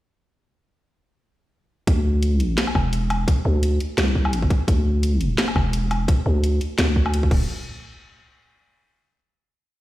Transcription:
1.87 D2, kick, closed hi-hat
2.23 closed hi-hat
2.40 closed hi-hat
2.58 snare, closed hi-hat
2.67 low woodblock
2.75 E1, kick, low woodblock
2.93 closed hi-hat
3.10 closed hi-hat, low woodblock
3.28 kick, closed hi-hat
3.45 D2
3.63 closed hi-hat
3.80 closed hi-hat
3.98 C2, snare, closed hi-hat
4.15 kick
4.25 low woodblock
4.33 closed hi-hat
4.42 kick
4.50 kick, closed hi-hat
4.68 D2, kick, closed hi-hat
5.03 closed hi-hat
5.21 closed hi-hat
5.38 snare, closed hi-hat
5.48 low woodblock
5.56 E1, kick, low woodblock
5.73 closed hi-hat
5.91 closed hi-hat, low woodblock
6.08 kick, closed hi-hat
6.26 D2
6.44 closed hi-hat
6.61 closed hi-hat
6.79 D2, snare, closed hi-hat
6.96 kick
7.06 low woodblock
7.14 closed hi-hat
7.23 kick
7.31 D1, kick, crash

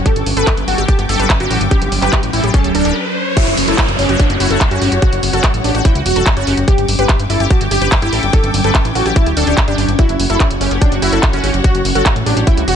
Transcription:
Already playing: F#3 C#4
0.06 G4 A4, kick, closed hi-hat, riser
0.14 G1 D6, closed hi-hat
0.26 G1 G5, open hi-hat
0.37 G1 A4 B4, closed hi-hat
0.47 kick, clap, closed hi-hat
0.57 G1, closed hi-hat
0.68 G1 F#4 A4, open hi-hat
0.78 G1 G4, closed hi-hat
0.88 G4 A5, kick, closed hi-hat
0.99 G1 G4, closed hi-hat
1.09 G1 G4 A4, open hi-hat
1.19 G1 B4, closed hi-hat
1.30 kick, clap, closed hi-hat
1.40 G1 F#4 G4, closed hi-hat
1.51 A1 A4, open hi-hat
1.61 G1, closed hi-hat
1.71 G4, kick, closed hi-hat
1.82 G1, closed hi-hat
1.92 G1, open hi-hat
2.02 G1 G4 B4, clap, closed hi-hat
2.13 kick, clap, closed hi-hat
2.23 A1, closed hi-hat
2.33 A1 E4 A4, open hi-hat
2.44 A1 G4, closed hi-hat
2.54 C#4 A5, kick, closed hi-hat
2.64 D1 G4, closed hi-hat
2.75 D1 D4 A4, open hi-hat
2.85 D1 G4, closed hi-hat
3.37 F#3 C#4 E4 F#4, kick, closed hi-hat, crash, downlifter
3.47 F#1, closed hi-hat
3.57 F#1 C#5, open hi-hat
3.68 F#1 E4 A4, closed hi-hat
3.78 kick, clap, closed hi-hat
3.88 F#1, closed hi-hat
3.99 F#1 C#4 G4, open hi-hat
4.09 F#1 F#4, closed hi-hat
4.20 D4 G5, kick, closed hi-hat
4.30 F#1 F#4 F#5, closed hi-hat
4.40 F#1 E4 F#4, open hi-hat
4.51 F#1 A4, closed hi-hat
4.61 kick, clap, closed hi-hat
4.71 F#1 C#4 F#4, closed hi-hat
4.82 G1 G4, open hi-hat
4.92 F#1, closed hi-hat
5.02 F#4, kick, closed hi-hat
5.13 F#1, closed hi-hat
5.23 F#1, open hi-hat
5.33 F#1 F#4 A4, closed hi-hat
5.44 kick, clap, closed hi-hat
5.54 A1, closed hi-hat
5.64 A1 D4 G4, open hi-hat
5.75 A1 F#4, closed hi-hat
5.85 E4 G5, kick, closed hi-hat
5.95 C#2 F#4, closed hi-hat
6.06 E1 F#4, open hi-hat
6.16 E1 A4, closed hi-hat
6.26 kick, clap, closed hi-hat
6.37 F#1 C#4 F#4, closed hi-hat
6.47 F#1 G4, open hi-hat
6.57 F#1, closed hi-hat
6.68 G4, kick, closed hi-hat
6.78 G1 D6, closed hi-hat
6.88 G1, open hi-hat
6.99 G1 G4 B4, closed hi-hat
7.09 kick, clap, closed hi-hat
7.19 G1, closed hi-hat
7.30 G1 E4 A4, open hi-hat
7.40 G1 G4, closed hi-hat
7.47 F#4 G5 A5, kick, closed hi-hat
7.61 G1 G4, closed hi-hat
7.71 G1 G4, open hi-hat
7.82 G1 B4, closed hi-hat
7.92 kick, clap, closed hi-hat
8.02 G1 E4 G4, closed hi-hat
8.13 A1 A4, open hi-hat
8.23 G1, closed hi-hat
8.33 G4 A4, kick, closed hi-hat
8.44 G1, closed hi-hat
8.54 G1, open hi-hat
8.64 G1 A4 B4, closed hi-hat
8.75 kick, clap, closed hi-hat
8.85 A1, closed hi-hat
8.95 A1 F#4 A4, open hi-hat
9.06 A1 G4, closed hi-hat
9.16 E4 A5, kick, closed hi-hat
9.26 D1 G4, closed hi-hat
9.37 D1 D4 A4, open hi-hat
9.47 D1 G4, closed hi-hat
9.57 kick, clap, closed hi-hat
9.68 G1 D4 G4, closed hi-hat
9.78 G1 G4, open hi-hat
9.89 G1, closed hi-hat
9.99 E4 F#4, kick, closed hi-hat
10.09 F#1, closed hi-hat
10.15 F#5
10.20 F#1, open hi-hat
10.30 F#1 E4 A4 C#5, closed hi-hat
10.40 kick, clap, closed hi-hat
10.51 F#1, closed hi-hat
10.61 F#1 C#4 G4, open hi-hat
10.71 F#1 G4, closed hi-hat
10.82 D4 G5, kick, closed hi-hat
10.92 F#1 F#4, closed hi-hat
11.02 F#1 E4 F#4, open hi-hat
11.13 F#1 A4, closed hi-hat
11.23 kick, clap, closed hi-hat
11.33 F#1 C#4 F#4, closed hi-hat
11.44 G1 G4, open hi-hat
11.54 F#1, closed hi-hat
11.64 F#4, kick, closed hi-hat
11.75 F#1, closed hi-hat
11.85 F#1, open hi-hat
11.95 F#1 F#4 A4, closed hi-hat
12.06 kick, clap, closed hi-hat
12.16 A1, closed hi-hat
12.26 A1 D4 G4, open hi-hat
12.37 A1 G4, closed hi-hat
12.47 E4 G5, kick, closed hi-hat
12.57 C#2 F#4, closed hi-hat
12.68 E1 F#4, open hi-hat

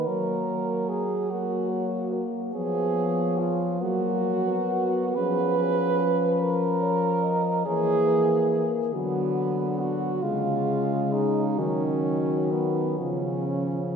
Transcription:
0.06 F#3 A#3 A#4 C#5
0.89 G#4
1.30 A#3 F#4 A#4
1.71 C#5
2.13 A#4
2.53 F3 B3 G#4 C#5
3.39 F4
3.81 F#3 A#3 F#4 A#4
4.47 B3
5.15 F3 C#4 G#4 B4
5.58 G#4
6.00 B4
6.41 A#4 C#5
6.83 C#5
7.24 D#5
7.65 E3 A#3 G#4 C#5
8.08 B4
8.52 A#4
8.93 D3 F#3 B3 F#4
9.80 F#4
10.23 C#3 G#3 F4 G#4
11.13 D#4
11.57 D#3 F#3 C#4 F#4
12.52 B3
12.99 C#3 F3 C#4 F4

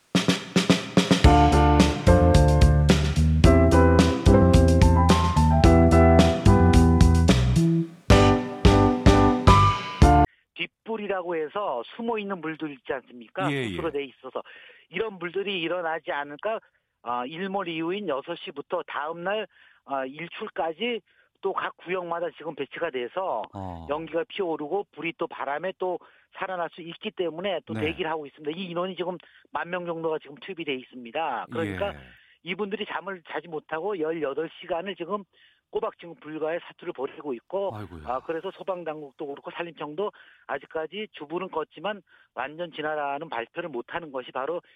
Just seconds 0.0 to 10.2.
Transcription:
0.15 snare
0.28 snare
0.56 snare
0.70 snare
0.97 snare
1.11 snare
1.24 D2 D3 D4 F4 A4 F5, kick, crash
1.52 D2 D4 F4 A4 F5, closed hi-hat
1.80 snare, closed hi-hat
2.07 F2 D4 F4 A4 C5, kick, closed hi-hat
2.20 E2
2.34 D2, kick, closed hi-hat
2.48 closed hi-hat
2.61 D2, kick, closed hi-hat
2.89 snare, closed hi-hat
3.03 snare
3.16 D#2, closed hi-hat
3.44 E2 E3 C4 E4 G4 E5, kick, closed hi-hat
3.71 E2 C4 E4 G4 B4, closed hi-hat
3.99 snare, closed hi-hat
4.26 G2 C4 E4 G4 B4, kick, closed hi-hat
4.34 C5
4.41 F2
4.53 E2, kick, closed hi-hat
4.68 closed hi-hat
4.81 E2 A5, kick, closed hi-hat
4.96 G5 B5
5.09 A5 C6, snare, closed hi-hat
5.23 snare
5.36 D#2 A5, closed hi-hat
5.50 E5 G5
5.64 E2 E3 B3 E4 G4 E5, kick, closed hi-hat
5.91 E2 B3 E4 G4 E5, closed hi-hat
6.19 snare, closed hi-hat
6.45 G2 B3 E4 G4 B4, kick, closed hi-hat
6.60 F2
6.73 E2, kick, closed hi-hat
7.01 E2, kick, closed hi-hat
7.15 closed hi-hat
7.28 B1, snare, closed hi-hat
7.56 E3, closed hi-hat
8.10 G1 B3 D4 G4 D5, kick, snare, crash
8.65 G1 D4 G4, kick, snare
8.71 B3
9.06 G1 D4 G4, kick, snare
9.13 B3
9.47 G1 B5 D6, kick, snare, crash
10.02 D2 D3 D4 F4 A4 F5, kick, closed hi-hat

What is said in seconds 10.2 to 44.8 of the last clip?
뒷불이라고 해서 숨어 있는 물들 있지 않습니까? 예, 예. 돼 있어서 이런 물들이 일어나지 않을까? 아, 일몰 이후인 6시부터 다음 날 아, 일출까지 또 각 구역마다 지금 배치가 돼서 어. 연기가 피어오르고 불이 또 바람에 또 살아날 수 있기 때문에 또 네. 대기를 하고 있습니다. 이 인원이 지금 만 명 정도가 지금 투입이 돼 있습니다. 그러니까 예. 이분들이 잠을 자지 못하고 18시간을 지금 꼬박 지금 불가의 사투를 벌이고 있고 아이고야. 아 그래서 소방 당국도 그렇고 산림청도 아직까지 주부는 껐지만 완전 진화라는 발표를 못 하는 것이 바로